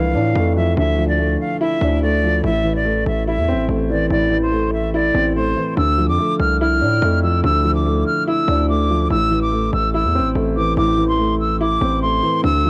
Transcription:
Already playing: 808-style bass C2, grand piano D3 E3 F3 A3, flute F5
0.15 808-style bass A2, grand piano D4
0.35 808-style bass F2, grand piano A3
0.56 grand piano F3, flute E5
0.77 808-style bass D2, grand piano D3, flute E5
0.98 grand piano F3
1.08 flute D5
1.19 grand piano A3
1.40 flute F5
1.61 grand piano E4, flute E5
1.81 808-style bass D2, grand piano D4
2.02 grand piano A3, flute D5
2.23 grand piano F3
2.44 808-style bass A1, grand piano A2, flute E5
2.64 grand piano E3
2.75 flute D5
2.85 grand piano A3
3.06 808-style bass A1, flute E5
3.27 grand piano E4, flute E5
3.38 808-style bass E2
3.48 grand piano C4
3.53 808-style bass A1
3.69 808-style bass A1, grand piano A3
3.90 grand piano E3, flute D5
4.10 808-style bass A1, grand piano A2, flute D5
4.31 grand piano E3
4.42 flute C5
4.52 grand piano A3
4.73 flute E5
4.94 grand piano E4, flute D5
5.14 808-style bass A1, grand piano C4
5.35 grand piano A3, flute C5
5.56 grand piano E3
5.77 808-style bass D2, grand piano D3, flute E6
5.98 grand piano F3
6.08 808-style bass F2, flute D6
6.19 grand piano A3
6.40 808-style bass C2, flute F6
6.61 grand piano E4, flute F6
6.81 808-style bass A2, grand piano D4
7.02 808-style bass F2, grand piano A3
7.23 grand piano F3, flute E6
7.44 808-style bass D2, grand piano D3, flute E6
7.64 grand piano F3
7.75 flute D6
7.85 grand piano A3
8.06 flute F6
8.27 grand piano E4, flute E6
8.48 808-style bass D2, grand piano D4
8.69 grand piano A3, flute D6
8.90 grand piano F3
9.10 808-style bass A1, grand piano A2, flute E6
9.31 grand piano E3
9.42 flute D6
9.52 grand piano A3
9.73 808-style bass A1, flute E6
9.94 grand piano E4, flute E6
10.04 808-style bass E2
10.15 grand piano C4
10.20 808-style bass A1
10.35 808-style bass A1, grand piano A3
10.56 grand piano E3, flute D6
10.77 808-style bass A1, grand piano A2, flute D6
10.97 grand piano E3
11.08 flute C6
11.18 grand piano A3
11.40 flute E6
11.61 grand piano E4, flute D6
11.81 808-style bass A1, grand piano C4
12.02 grand piano A3, flute C6
12.23 grand piano E3
12.44 808-style bass D2, grand piano D3, flute E6
12.65 grand piano F3

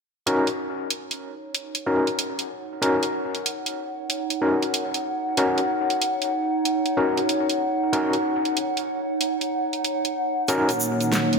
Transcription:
0.27 tine electric piano C#4 D#4 F#4 A#4, ambient pad D#4, closed hi-hat
0.47 closed hi-hat
0.74 ambient pad C#5
0.90 closed hi-hat
1.11 closed hi-hat
1.55 closed hi-hat
1.73 ambient pad F#5, closed hi-hat
1.86 tine electric piano C#4 D#4 F#4 A#4
2.07 closed hi-hat
2.19 closed hi-hat
2.39 closed hi-hat
2.82 tine electric piano C#4 D#4 F#4 A#4, closed hi-hat
3.03 closed hi-hat
3.35 closed hi-hat
3.46 closed hi-hat
3.66 closed hi-hat
4.10 closed hi-hat
4.30 closed hi-hat
4.42 tine electric piano C#4 D#4 F#4 A#4
4.62 closed hi-hat
4.74 closed hi-hat
4.94 closed hi-hat
5.37 tine electric piano C#4 D#4 F#4 A#4, closed hi-hat
5.58 closed hi-hat
5.90 closed hi-hat
6.02 closed hi-hat
6.22 closed hi-hat
6.65 closed hi-hat
6.86 closed hi-hat
6.97 tine electric piano C#4 D#4 F#4 A#4
7.17 closed hi-hat
7.29 closed hi-hat
7.50 closed hi-hat
7.93 tine electric piano C#4 D#4 F#4 A#4, closed hi-hat
8.13 closed hi-hat
8.45 closed hi-hat
8.57 closed hi-hat
8.77 closed hi-hat
9.21 closed hi-hat
9.41 closed hi-hat
9.73 closed hi-hat
9.85 closed hi-hat
10.05 closed hi-hat
10.48 analog synth pad A#3 D#4 F#4 C#5, tine electric piano C#4 D#4 F#4 A#4, closed hi-hat, shaker
10.69 closed hi-hat, shaker
10.80 shaker
11.00 closed hi-hat, shaker
11.12 snare, closed hi-hat, shaker
11.33 closed hi-hat

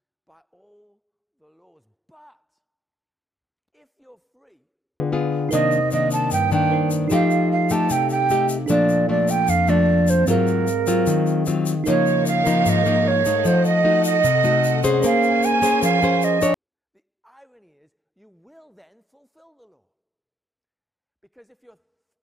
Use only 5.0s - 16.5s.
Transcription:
Already playing: nylon-string guitar D3, tine electric piano F4 G#4 B4 G5
5.12 nylon-string guitar B3 F4 G#4
5.49 nylon-string guitar C3, tine electric piano D#4 A#4 C5, shaker
5.53 nylon-string guitar D#3 A#3 D4, flute D#5, tine electric piano D#6
5.71 shaker
5.91 nylon-string guitar D#3 A#3 D4, flute D#5, shaker
6.11 flute A5, shaker
6.31 nylon-string guitar G2, flute G5, shaker
6.51 nylon-string guitar D#3 A#3 D4, flute G5, shaker
6.70 tine electric piano D#4 A#4 C5 D5
6.91 shaker
7.08 nylon-string guitar F3 A3, tine electric piano D#4 G4, shaker
7.12 nylon-string guitar D#4 G4, tine electric piano A4 F5, flute F5
7.31 shaker
7.52 flute F5
7.70 nylon-string guitar A3 D#4 G4, flute A5, shaker
7.90 nylon-string guitar C3, flute G5, shaker
8.10 flute G5, shaker
8.29 nylon-string guitar A3 D#4 G4, shaker
8.49 shaker
8.66 nylon-string guitar A#2 F3 A3, tine electric piano D4 A4, shaker
8.70 tine electric piano A#3 F5, nylon-string guitar D4, flute D5
8.89 shaker
9.09 nylon-string guitar F3 A3 D4, flute D5
9.28 flute G5, shaker
9.47 nylon-string guitar F2, flute F5, shaker
9.67 nylon-string guitar F3 A3 D4, flute D5, shaker
10.07 flute C5, shaker
10.25 nylon-string guitar G#2 F#3 C4 F4, tine electric piano C4 G#4, flute A#4, shaker
10.30 tine electric piano A#4 F5
10.47 shaker
10.67 shaker
10.87 nylon-string guitar F#3 C4 F4, shaker
11.06 nylon-string guitar D#3, shaker
11.26 shaker
11.46 nylon-string guitar F#3 C4 F4, shaker
11.66 shaker
11.84 nylon-string guitar C#3 F3 A#3 D#4, tine electric piano D#4 A#4, string section D#4 A#4 C#5 F5, shaker
11.88 tine electric piano C#5 F5, flute C#5
12.06 shaker
12.26 flute F5, shaker
12.46 nylon-string guitar F3 A#3 D#4, shaker
12.66 nylon-string guitar G#2, flute D#5, shaker
12.86 nylon-string guitar F3 A#3 D#4, shaker
13.08 flute C#5
13.25 nylon-string guitar A3 D#4, shaker
13.44 nylon-string guitar F3, tine electric piano A4 D#5, string section A4 D#5 F#5, flute C5, shaker
13.48 tine electric piano F#5
13.65 flute D#5, shaker
13.84 nylon-string guitar A3 D#4 F#4
14.04 flute D#5, shaker
14.24 nylon-string guitar C3, shaker
14.44 nylon-string guitar A3 D#4 F#4, shaker
14.64 tine electric piano D#5 F#5, shaker
14.83 nylon-string guitar C#4 G#4 C5, shaker
15.00 nylon-string guitar A#3, tine electric piano C#4 A#4 C5, string section C#4 A#4 C5 G#5, shaker
15.05 flute F5, tine electric piano G#5
15.23 shaker
15.43 flute G#5, shaker
15.62 nylon-string guitar C#4 G#4 C5, shaker
15.82 nylon-string guitar F3, flute F5, shaker
16.02 nylon-string guitar C#4 G#4 C5, shaker
16.22 flute D#5, shaker
16.42 nylon-string guitar D4 A4 C#5, shaker

